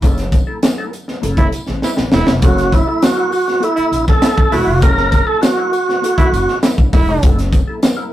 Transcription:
0.02 F#1 A#3 E4 A4, kick, closed hi-hat, tambourine
0.18 snare, closed hi-hat
0.32 muted clean electric guitar stroke, kick, closed hi-hat, tambourine
0.47 A#3 E4 A4
0.63 muted clean electric guitar stroke, snare, closed hi-hat, tambourine
0.78 A#3 E4 A#4
0.92 muted clean electric guitar stroke, closed hi-hat, tambourine
1.08 muted clean electric guitar stroke, snare
1.22 F#1 A#3 E4 A4, closed hi-hat, tambourine
1.37 E4, kick, closed hi-hat
1.52 muted clean electric guitar stroke, closed hi-hat, tambourine
1.67 A1, muted clean electric guitar stroke, snare
1.82 E4, muted clean electric guitar stroke, snare, tambourine
1.96 A#1, muted clean electric guitar stroke, snare
2.11 E1 A#3 E4 A4, snare, tambourine
2.27 F1, muted clean electric guitar stroke, snare
2.42 F#1 A#3 E4 F#4 A4, kick, closed hi-hat, tambourine
2.58 snare, closed hi-hat
2.72 E4, muted clean electric guitar stroke, kick, closed hi-hat, tambourine
2.87 A#3 E4 A4
3.02 F#4, snare, closed hi-hat, tambourine
3.16 A#3 E4 A#4
3.32 F#4, muted clean electric guitar stroke, open hi-hat, tambourine
3.46 muted clean electric guitar stroke, snare
3.60 A#3 E4 A4, closed hi-hat
3.76 E4, muted upright bass stroke, closed hi-hat
3.92 A#1, muted clean electric guitar stroke, closed hi-hat, tambourine
4.06 A4, muted clean electric guitar stroke, kick, snare
4.22 E4, muted clean electric guitar stroke, snare, closed hi-hat, tambourine
4.37 A1, muted clean electric guitar stroke, kick
4.52 E1 A#3 E4 F#4 A4, snare, open hi-hat
4.67 F1, muted clean electric guitar stroke
4.81 F#1 A#3 E4 A4 A#4, kick, closed hi-hat, tambourine
4.97 snare
5.11 A#4, muted clean electric guitar stroke, kick, closed hi-hat, tambourine
5.27 A#3 E4 A4
5.42 F#4, muted clean electric guitar stroke, snare, closed hi-hat, tambourine
5.57 A#3 E4 A#4
5.73 muted clean electric guitar stroke, closed hi-hat, tambourine
5.88 muted clean electric guitar stroke, snare
6.02 A#3 E4 A4, closed hi-hat, tambourine
6.18 E4, muted upright bass stroke, kick, closed hi-hat
6.32 F#1, muted clean electric guitar stroke, closed hi-hat, tambourine
6.48 muted clean electric guitar stroke, snare
6.62 E4, muted clean electric guitar stroke, snare, closed hi-hat, tambourine
6.78 A#1, muted clean electric guitar stroke, kick
6.93 E1 A#3 E4 A4, kick, snare, open hi-hat, tambourine
7.07 F1, muted clean electric guitar stroke
7.22 F#1 A#3 E4 A4, kick, closed hi-hat, tambourine
7.39 snare, closed hi-hat
7.52 muted clean electric guitar stroke, kick, closed hi-hat, tambourine
7.67 A#3 E4 A4
7.81 muted clean electric guitar stroke, snare, closed hi-hat, tambourine
7.97 A#3 E4 A#4

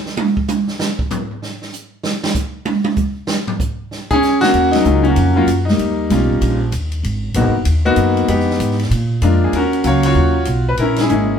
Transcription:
0.06 snare
0.17 high tom
0.37 kick
0.48 hi-hat pedal, high tom
0.68 snare
0.79 snare
0.99 kick
1.10 floor tom, hi-hat pedal
1.31 floor tom
1.42 snare
1.62 snare
1.73 hi-hat pedal
2.03 snare
2.24 snare
2.35 kick, hi-hat pedal
2.65 high tom
2.84 high tom
2.96 kick, hi-hat pedal
3.27 snare
3.47 floor tom
3.60 kick, hi-hat pedal
3.91 snare
4.11 C#4 G#4, kick
4.22 snare, hi-hat pedal
4.41 A#3 C#4 F#4, snare
4.54 D#2, kick, ride
4.71 A#3 D#4, snare, ride
4.76 F#3
4.84 C#2 F#3 A#3 C#4 F4, hi-hat pedal
5.03 C#4, ride
5.08 A#3 F#4
5.16 F2, kick, ride
5.36 F#3 A#3 C#4 F4
5.47 F#2, kick, hi-hat pedal, ride
5.65 D#4, snare
5.70 G3 A#3
5.79 D#2, kick, ride
6.10 B1 G3 A#3 C#4 F4, kick, snare, hi-hat pedal, ride
6.30 kick
6.41 A#1, kick, ride
6.72 D#2, kick, hi-hat pedal, ride
6.92 ride
7.03 G#1, kick, ride
7.34 A#1 A#3 B3 D#4 F#4, kick, hi-hat pedal, ride
7.44 G#1
7.56 F#1
7.65 D#2, kick, ride
7.85 A#3 B3 D#4 F#4
7.96 F#2, kick, hi-hat pedal, ride
8.17 ride
8.28 F2 G#3 B3 D#4 G4, kick, ride
8.39 snare
8.50 snare
8.60 G#2, kick, hi-hat pedal, ride
8.71 snare
8.79 snare, ride
8.91 A#2, kick, ride
9.22 F2 G#3 A#3 D4 F4, kick, hi-hat pedal, ride
9.44 G#4
9.53 D#2 C#4 F#4 A#4, kick, ride
9.73 ride
9.84 C#2 F#3 A#3 C#4 C#5 F5, kick, hi-hat pedal, ride
10.03 F4 F#4 C#5, ride
10.15 D#2, kick
10.45 B1, kick, hi-hat pedal, ride
10.69 B4
10.77 A#1 C#4 E4 A#4, kick, ride
10.96 snare, ride
11.01 C#4 E4 G#4
11.09 G#1 G#3 A#3 C#4 E4, hi-hat pedal

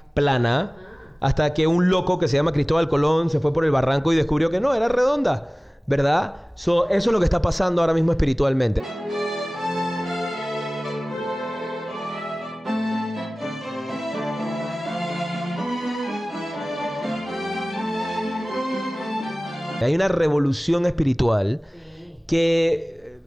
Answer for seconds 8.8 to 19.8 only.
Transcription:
8.81 E1 E2 G#4 E5
9.08 D5
9.55 F1 F2 A4 C5 A5
10.06 F5
10.30 D2 B4 E5
10.83 D5
11.10 E1 E2 A4 C5
11.49 A4
11.89 E1 E2 G#4 D5
12.15 E5
12.42 D5
12.66 A1 A3 C4 A4 A5
12.91 A3 C4
13.15 E3 A3 C4 E4 E5
13.39 A1 D3 A3 C4 D4 D5
13.65 C3 A3 C4 C5
13.89 E3 A3 C4 E4 E5
14.12 D2 D3 A3 D4 D5
14.37 E3 A3 D4 E4 E5
14.61 A3 D4
14.83 D2 F3 A3 D4 F5
14.87 F4
15.09 A3 D4
15.33 A3 D4
15.57 E2 G#3 B3 D4 B4 B5
15.83 G#3 D4
16.05 G#3 D4 G#4 G#5
16.30 E2 E3 G#3 D4 E4 E5
16.55 D3 G#3 D4 D5
16.79 G#3 D4
17.03 F2 F3 A3 C4 F4 F5
17.27 G3 A3 C4 G4 G5
17.53 A3 C4
17.74 F2 A3 C4 A4 A5
18.00 A3 C4
18.24 A3 C4
18.48 E2 G3 C4 C5 C6
18.72 G3 C4
18.96 G3 A3 C4 A4 A5
19.19 D2 G3 A3 D4 G4 G5
19.44 F3 A3 D4 F4 F5
19.69 A3 D4

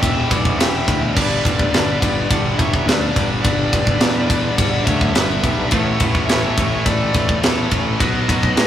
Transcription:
Already playing: E2 B2 E3
0.01 E1 E2 B2 E3 G3 E5 G5, kick, ride
0.09 E3 G3
0.17 E3 G3
0.24 E3 G3
0.30 B1 E2 B2 E3 G3 D5 F#5, kick, ride
0.39 E3 G3
0.45 E3 G3, kick
0.55 E2 E3 G3 E5
0.59 E1 B2 E3 G5, snare, ride
0.63 G3
0.69 E3 G3
0.77 E3 G3
0.85 D2 E2 B2 E3 G3, kick, ride
0.93 E3 G3
1.00 E3 G3
1.08 E3 G3
1.15 G1 G2 D3 G3 B4 D5, kick, crash
1.24 G2 D3
1.32 G2 D3
1.40 G2 D3
1.45 G1 G2 D3 G3, kick, ride
1.54 G2 D3
1.59 G2 D3, kick
1.69 G1 G2 D3 G3
1.74 G2 D3, snare, ride
1.84 G2 D3
1.92 G2 D3
2.00 G1 G2 D3 G3, kick, ride
2.07 G2 D3
2.14 G2 D3
2.23 G2 D3
2.29 G1 G2 D3 G3 D5 F#5, kick, ride
2.37 G2 D3
2.46 G2 D3
2.53 G2 D3
2.58 G1 G2 D3 G3 C#5 E5, kick, ride
2.69 G2 D3
2.74 G2 D3, kick
2.83 D2 G2 D3 G3 B4
2.87 G2 D5, snare, ride
2.93 D3
2.99 G2 D3
3.05 G2 D3
3.14 G1 G2 D3 G3, kick, ride
3.21 G2 D3
3.29 G2 D3
3.37 G2 D3
3.42 G1 G2 G3 B4 D5, kick, ride
3.46 D3
3.53 G2 D3
3.60 G2 D3
3.68 G2 D3
3.73 G1 G2 G3, kick, ride
3.77 D3
3.84 G2 D3, kick
3.90 G2 D3
3.98 E2 G2 D3 G3, snare, ride
4.06 G2 D3
4.14 G2 D3
4.21 G2 D3
4.29 G2 D3 G3, kick, ride
4.36 G2 D3
4.43 G2 D3
4.51 G2 D3
4.57 G1 G2 D3 G3 D5 F#5, kick, ride
4.67 G2 D3
4.74 G2 D3
4.81 G2 D3 E5
4.86 D2 G2 D3 G3 C#5, kick, ride
4.96 G2 D3
5.01 G2 D3, kick
5.13 G1 G2 D3 G3 B4 E5, snare, ride
5.20 G2 D3
5.27 G2 D3
5.35 G2 D3
5.42 B1 G2 D3 G3, kick, ride
5.49 G2 D3
5.57 G2 D3
5.65 G2 D3 F#5
5.71 A1 A2 E3 A3 C#5, kick, ride
5.80 A2 E3
5.87 A2 E3
5.94 A2 E3
6.00 A1 A2 E3 A3, kick, ride
6.10 A2 E3
6.15 A2 E3, kick
6.24 A2 E3 E5
6.29 A1 A3 C#5, snare, ride
6.33 A2 E3
6.40 A2 E3
6.48 A2 E3
6.55 A1 A2 E3, kick, ride
6.60 A2 E3 A3
6.70 A2 E3
6.79 A2 E3
6.85 A1 A2 E3 A4 D5, kick, ride
6.89 A3
6.93 A2 E3
7.00 A2 E3
7.08 A2 E3
7.14 A1 A2 E3 A3, kick, ride
7.24 A2 E3
7.29 A2 E3, kick
7.39 E2 A2 E3 C#5
7.43 A2 E3 A3 A4, snare, ride
7.54 A2 E3
7.61 A2 E3
7.70 A1 A2 E3 A3, kick, ride
7.78 A2 E3
7.84 A2 E3
7.93 A2 E3
7.99 B1 B2 F#3 B3 B4 D#5, kick, ride
8.09 B2 F#3
8.17 B2 F#3
8.25 B1 B2 F#3
8.29 B2 F#3 B3, kick, ride
8.40 B2 F#3, kick
8.47 B2 F#3
8.54 A2 B2 F#3 B3, snare, ride
8.62 B2 F#3

